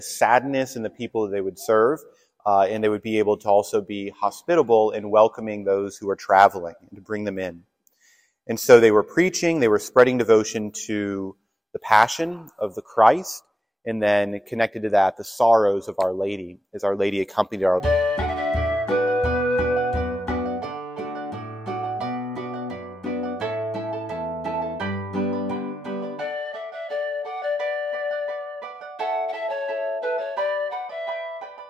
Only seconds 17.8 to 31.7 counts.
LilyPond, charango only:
\new Staff \with { instrumentName = "Charango" } { \time 2/4 \key d \major \tempo 4 = 86 <a' d'' fis''>8 <a' d'' fis''>16 <d'' fis''>16 <a' d'' fis''>8 <a' d'' fis''>16 <d'' fis''>16 | <b' d'' fis''>8 <b' d'' fis''>16 <d'' fis''>16 <b' d'' fis''>8 <b' d'' fis''>16 <d'' fis''>16 | <a' d'' fis''>8 <a' d'' fis''>16 <d'' fis''>16 <a' d'' fis''>8 <a' d'' fis''>16 <d'' fis''>16 | <b' d'' fis''>8 <b' d'' fis''>16 <d'' fis''>16 <b' d'' fis''>8 <b' d'' fis''>16 <d'' fis''>16 |
<e' a' cis'' e'' a''>8 <e' a' e'' a''>16 <e' a' a''>16 <e' a' e'' a''>8 <e' a' e'' a''>16 <e' a' a''>16 | <g' b' d'' g'' b''>8 <b' d'' g'' b''>16 <b' d'' b''>16 <b' d'' g'' b''>8 <b' d'' g'' b''>16 <b' d'' b''>16 | <a' d'' fis''>8 <a' d'' fis''>16 <d'' fis''>16 <a' d'' fis''>8 <a' d'' fis''>16 <d'' fis''>16 | <b' d'' fis''>8 <b' d'' fis''>16 <d'' fis''>16 <b' d'' fis''>8 <b' d'' fis''>16 <d'' fis''>16 |
<e' a' cis'' e'' a''>8 <e' a' e'' a''>16 <e' a' a''>16 <e' a' e'' a''>8 <e' a' e'' a''>16 <e' a' a''>16 | <g' b' d'' g'' b''>8 <b' d'' g'' b''>16 <b' d'' b''>16 <b' d'' g'' b''>8 <b' d'' g'' b''>16 <b' d'' b''>16 | }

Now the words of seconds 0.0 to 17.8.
sadness in the people they would serve, uh, and they would be able to also be hospitable in welcoming those who are traveling and to bring them in. And so they were preaching, they were spreading devotion to the passion of the Christ, and then connected to that, the sorrows of Our Lady, as Our Lady accompanied our